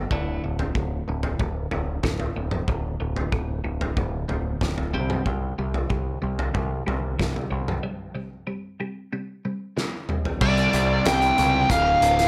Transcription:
0.11 0.37 D1 medium
0.11 0.41 D2 medium
0.11 0.42 A2 medium
0.11 0.42 D3 medium
0.11 kick medium
0.11 floor tom medium
0.44 0.70 D1 medium
0.44 0.72 D2 medium
0.44 0.73 A2 medium
0.59 floor tom medium
0.75 1.02 D1 medium
0.75 1.05 D2 medium
0.75 1.05 A2 medium
0.75 kick loud
1.08 1.34 D1 medium
1.08 1.37 D2 medium
1.08 1.37 A2 medium
1.23 floor tom medium
1.39 1.66 D1 medium
1.39 1.69 D2 medium
1.39 1.69 A2 medium
1.39 kick loud
1.39 mid tom medium
1.71 1.99 D1 medium
1.71 2.01 D2 medium
1.71 2.01 A2 medium
1.71 floor tom medium
2.03 2.30 D1 medium
2.03 2.33 D2 medium
2.03 2.34 A2 medium
2.03 kick loud
2.03 snare medium
2.03 mid tom medium
2.20 floor tom medium
2.36 2.63 D1 medium
2.36 2.66 D2 medium
2.36 2.66 A2 medium
2.51 mid tom medium
2.68 2.95 D1 medium
2.68 2.98 D2 medium
2.68 2.98 A2 medium
2.68 kick loud
2.68 floor tom medium
3.00 3.27 D1 medium
3.00 3.30 D2 medium
3.00 3.30 A2 medium
3.16 floor tom medium
3.32 3.59 D1 medium
3.32 3.62 D2 medium
3.32 3.62 A2 medium
3.32 kick loud
3.64 3.91 D1 medium
3.64 3.94 D2 medium
3.64 3.94 A2 medium
3.81 floor tom medium
3.97 4.24 D1 medium
3.97 4.26 D2 medium
3.97 4.26 A2 medium
3.97 kick loud
3.97 mid tom medium
4.28 4.56 D1 medium
4.28 4.58 D2 medium
4.28 4.58 A2 medium
4.28 floor tom medium
4.61 4.96 D1 medium
4.61 4.91 D2 medium
4.61 4.91 A2 medium
4.61 kick medium
4.61 snare medium
4.61 mid tom medium
4.78 floor tom medium
4.93 5.21 C2 medium
4.93 5.24 C3 medium
4.93 5.25 G3 medium
4.93 5.25 C4 loud
5.10 mid tom medium
5.25 5.53 C2 medium
5.25 5.55 C3 medium
5.25 5.55 G3 medium
5.25 kick medium
5.25 floor tom medium
5.58 5.85 C2 medium
5.58 5.88 C3 medium
5.58 5.88 G3 medium
5.74 floor tom medium
5.90 6.17 C2 medium
5.90 6.19 C3 medium
5.90 6.20 G3 medium
5.90 kick loud
6.22 6.50 C2 medium
6.22 6.52 C3 medium
6.22 6.52 G3 medium
6.39 floor tom medium
6.54 6.82 C2 medium
6.54 6.84 C3 medium
6.54 6.84 G3 medium
6.54 kick loud
6.54 mid tom medium
6.87 7.14 C2 medium
6.87 7.16 C3 medium
6.87 7.16 G3 medium
6.87 floor tom medium
7.19 7.47 C2 medium
7.19 7.49 C3 medium
7.19 7.49 G3 medium
7.19 kick medium
7.19 snare medium
7.19 mid tom medium
7.36 floor tom medium
7.51 7.79 C2 medium
7.51 7.81 C3 medium
7.51 7.81 G3 medium
7.68 mid tom medium
7.83 8.13 C3 medium
7.83 8.13 G3 medium
8.15 8.45 C3 medium
8.15 8.45 G3 medium
8.47 8.77 C3 medium
8.47 8.77 G3 medium
8.80 9.10 C3 medium
8.80 9.10 G3 medium
9.13 9.42 C3 medium
9.13 9.42 G3 medium
9.45 9.75 C3 medium
9.45 9.75 G3 medium
9.77 10.06 C3 medium
9.77 10.07 G3 medium
9.77 snare soft
10.09 10.39 C3 medium
10.09 10.39 G3 medium
10.09 mid tom medium
10.25 floor tom medium
10.41 10.66 C2 loud
10.41 11.05 C3 loud
10.41 11.05 G3 loud
10.41 11.07 C4 loud
10.41 11.08 D5 loud
10.41 kick loud
10.41 crash loud
10.57 closed hi-hat soft
10.73 10.99 C2 medium
10.73 closed hi-hat medium
11.06 11.31 C2 medium
11.06 11.37 C3 medium
11.06 11.37 G3 medium
11.06 11.39 C4 medium
11.06 11.71 G5 loud
11.06 snare loud
11.06 closed hi-hat loud
11.22 closed hi-hat soft
11.38 11.64 C#2 loud
11.38 11.69 C3 medium
11.38 11.69 G3 medium
11.38 11.70 C4 loud
11.38 closed hi-hat medium
11.69 11.95 D1 medium
11.69 12.27 D2 loud
11.69 12.27 A2 loud
11.69 12.27 D3 loud
11.69 12.27 F5 loud
11.69 kick loud
11.69 closed hi-hat loud
12.02 12.27 D1 medium
12.02 closed hi-hat medium
12.19 snare soft
12.19 closed hi-hat medium

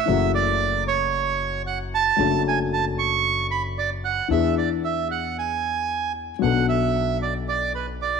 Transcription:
0.00 0.32 E5 medium
0.06 2.08 F#1 medium
0.06 2.08 F#2 medium
0.06 2.08 C#3 soft
0.06 2.07 E3 soft
0.06 2.08 F#3 medium
0.06 2.08 A3 soft
0.10 2.09 F#4 soft
0.35 0.84 D5 medium
0.88 1.62 C#5 medium
1.67 1.79 F#5 medium
1.94 2.43 A5 medium
2.16 4.19 F#1 medium
2.16 4.19 F#2 soft
2.16 2.18 F#3 soft
2.16 4.19 F#3 medium
2.16 4.18 A3 soft
2.16 4.19 D4 soft
2.16 4.20 A4 soft
2.48 2.59 G#5 medium
2.73 2.85 A5 medium
2.99 3.47 C#6 medium
3.51 3.63 B5 medium
3.78 3.90 D5 medium
4.05 4.28 F#5 medium
4.28 6.31 E2 medium
4.28 6.31 E2 soft
4.28 6.31 E3 soft
4.28 6.31 B3 soft
4.28 6.31 D4 soft
4.28 6.32 G#4 soft
4.28 4.55 E5 medium
4.58 4.69 D5 medium
4.84 5.08 E5 medium
5.11 5.37 F#5 medium
5.39 6.12 G#5 medium
6.39 8.19 B1 soft
6.39 8.19 B1 medium
6.39 8.19 B2 medium
6.39 8.19 F#3 soft
6.39 8.19 B3 soft
6.39 8.19 D4 soft
6.39 6.66 F#5 medium
6.43 8.19 A4 soft
6.69 7.18 E5 medium
7.22 7.34 D5 medium
7.48 7.73 D5 medium
7.75 7.87 B4 medium
8.02 8.19 D5 medium

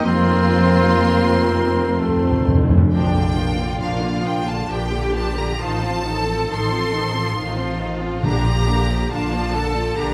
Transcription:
0.05 2.68 F1 medium
0.05 2.68 F2 medium
0.05 1.99 F3 medium
0.05 1.95 F3 medium
0.05 1.96 A#3 medium
0.05 1.95 C4 medium
0.05 1.96 C4 medium
0.05 1.99 F4 medium
0.05 2.00 F4 medium
0.05 2.01 A#4 medium
0.05 2.47 C6 medium
2.00 2.07 F2 soft
2.00 2.59 F3 medium
2.00 2.72 A3 medium
2.00 2.59 C4 medium
2.00 2.71 C4 medium
2.00 2.59 A4 medium
2.08 2.15 F2 soft
2.16 2.23 F2 soft
2.24 2.31 F2 soft
2.32 2.38 F2 medium
2.39 2.46 F2 medium
2.48 2.53 F2 medium
2.55 2.61 F2 medium
2.62 2.68 F2 medium
2.69 2.76 F2 medium
2.77 2.84 F2 medium
2.92 3.71 A#1 medium
2.92 3.13 F3 medium
2.92 3.12 D4 soft
2.92 3.13 D4 medium
2.92 3.34 D4 soft
2.92 3.13 A#4 soft
2.92 3.78 G5 medium
3.13 3.36 D3 soft
3.13 3.36 A#3 soft
3.13 3.37 F4 soft
3.13 3.37 D5 soft
3.36 3.59 F3 soft
3.36 3.58 D4 soft
3.36 3.59 D4 soft
3.36 4.69 F4 medium
3.36 3.58 A#4 soft
3.57 3.81 D3 soft
3.57 3.80 A#3 soft
3.57 3.82 F4 soft
3.57 3.81 D5 soft
3.80 4.59 A#1 medium
3.80 4.01 F3 soft
3.80 4.01 D4 soft
3.80 4.03 D4 soft
3.80 4.03 A#4 medium
3.80 4.26 F5 medium
4.01 4.24 D3 soft
4.01 4.24 A#3 soft
4.01 4.26 F4 soft
4.01 4.26 D5 soft
4.23 4.46 F3 soft
4.23 4.46 D4 soft
4.23 4.48 D4 soft
4.23 4.48 G5 medium
4.27 4.48 A#4 soft
4.46 4.69 D3 soft
4.46 4.69 A#3 soft
4.46 4.69 F4 soft
4.46 4.69 D5 soft
4.46 4.70 A5 medium
4.69 5.50 A#1 medium
4.69 4.90 F3 soft
4.69 4.90 D4 soft
4.69 5.61 G4 medium
4.69 4.91 A#4 soft
4.69 5.15 G5 medium
4.91 5.14 D3 soft
4.91 5.15 A#3 soft
4.91 5.15 F4 soft
4.91 5.15 D5 soft
5.13 5.37 F3 soft
5.13 5.37 D4 soft
5.13 5.38 D4 soft
5.13 5.38 A#4 soft
5.13 5.38 A5 medium
5.36 5.60 D3 soft
5.36 5.60 A#3 soft
5.36 5.61 F4 soft
5.36 5.61 D5 soft
5.36 5.61 A#5 medium
5.59 6.41 A1 medium
5.59 5.81 D#3 medium
5.59 5.81 D#4 medium
5.59 6.06 F4 medium
5.59 5.83 A4 medium
5.59 5.82 C5 medium
5.59 6.52 A5 medium
5.81 6.05 F3 soft
5.81 6.05 C4 soft
5.86 6.08 F4 soft
5.86 6.08 A4 soft
6.03 6.28 D#3 soft
6.03 6.28 D#4 soft
6.03 7.39 A4 medium
6.09 6.29 A4 soft
6.09 6.31 C5 soft
6.25 6.50 F3 soft
6.25 6.50 C4 soft
6.30 6.52 F4 soft
6.30 6.52 A4 soft
6.49 7.29 A1 medium
6.49 6.71 D#3 soft
6.49 6.71 D#4 soft
6.54 6.74 A4 soft
6.54 6.74 C5 soft
6.54 7.82 C6 medium
6.71 6.94 F3 soft
6.71 6.94 C4 soft
6.77 6.97 F4 soft
6.77 6.97 A4 soft
6.93 7.16 D#3 soft
6.93 7.16 D#4 soft
6.98 7.18 A4 soft
6.98 7.18 C5 soft
7.14 7.37 F3 soft
7.14 7.37 C4 soft
7.19 7.39 F4 soft
7.19 7.39 A4 soft
7.36 8.14 A1 medium
7.36 7.57 D#3 soft
7.36 7.57 D#4 soft
7.36 8.23 F4 medium
7.36 7.59 C5 soft
7.40 7.59 A4 soft
7.57 7.80 F3 soft
7.57 7.80 C4 soft
7.61 7.82 F4 soft
7.61 7.81 A4 soft
7.79 8.02 D#3 soft
7.79 8.02 D#4 soft
7.79 8.01 A4 soft
7.79 8.03 C5 soft
8.01 8.24 F3 soft
8.01 8.24 C4 soft
8.01 8.25 F4 soft
8.01 8.24 A4 soft
8.22 9.02 A#1 medium
8.22 9.50 A#2 medium
8.22 8.44 D3 medium
8.22 8.44 D4 medium
8.22 9.12 G4 medium
8.22 8.45 A#4 medium
8.22 8.45 F5 medium
8.22 9.08 A#5 medium
8.45 8.68 F3 soft
8.45 8.68 A#3 soft
8.45 8.68 F4 soft
8.45 8.68 D5 soft
8.68 8.90 D3 soft
8.68 8.90 D4 soft
8.68 8.90 A#4 soft
8.68 8.90 F5 soft
8.89 9.12 F3 soft
8.89 9.12 A#3 soft
8.89 9.12 F4 soft
8.89 9.12 D5 soft
9.12 9.88 A#1 medium
9.12 9.32 D3 soft
9.12 9.32 D4 soft
9.12 9.55 F4 medium
9.12 9.32 A#4 soft
9.12 9.32 F5 medium
9.12 9.98 A5 medium
9.33 9.55 F3 soft
9.33 9.55 A#3 soft
9.33 9.55 F4 soft
9.33 9.55 D5 soft
9.53 9.76 D3 soft
9.53 9.76 D4 soft
9.53 9.98 A4 medium
9.53 9.76 A#4 soft
9.53 9.76 F5 soft
9.74 9.98 F3 soft
9.74 9.98 A#3 soft
9.74 9.97 F4 soft
9.74 9.97 D5 soft
9.97 10.13 A#1 medium
9.97 10.13 D3 soft
9.97 10.13 D4 medium
9.97 10.13 G4 medium
9.97 10.13 A#4 soft
9.97 10.13 F5 soft
9.97 10.13 A#5 medium

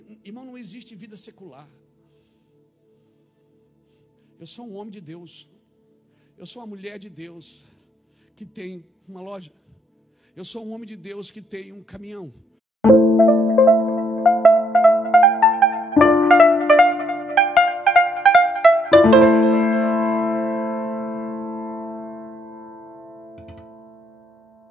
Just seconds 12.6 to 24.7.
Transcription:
12.84 15.94 A3 medium
12.89 15.97 E4 medium
12.89 13.17 C5 loud
12.93 15.99 C5 medium
13.19 13.28 E5 medium
13.28 13.56 D5 medium
13.58 13.66 C5 medium
13.67 14.22 E5 medium
14.26 14.44 F5 medium
14.45 14.73 E5 loud
14.75 14.83 F5 medium
14.84 15.12 E5 medium
15.14 15.22 F5 medium
15.23 15.41 G5 medium
15.42 15.61 A5 medium
15.62 15.99 G5 medium
15.96 18.87 D4 medium
16.01 18.89 F4 medium
16.01 16.29 D5 medium
16.05 18.91 D5 medium
16.31 16.39 F5 medium
16.40 16.68 E5 medium
16.70 16.78 D5 medium
16.79 17.34 F5 medium
17.37 17.55 G5 medium
17.57 17.85 F5 loud
17.86 17.95 G5 medium
17.96 18.24 F5 medium
18.25 18.34 G5 medium
18.35 18.63 F5 medium
18.65 18.91 E5 medium
18.92 19.11 E4 medium
18.92 19.13 F4 soft
18.92 19.11 D5 medium
18.96 19.14 D5 medium
19.04 23.34 A3 medium
19.13 23.43 E4 medium
19.13 20.25 C5 medium
19.21 23.52 C5 medium

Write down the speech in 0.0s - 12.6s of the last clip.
irmão, não existe vida secular. Eu sou um homem de Deus. Eu sou uma mulher de Deus que tem uma loja. Eu sou um homem de Deus que tem um caminhão.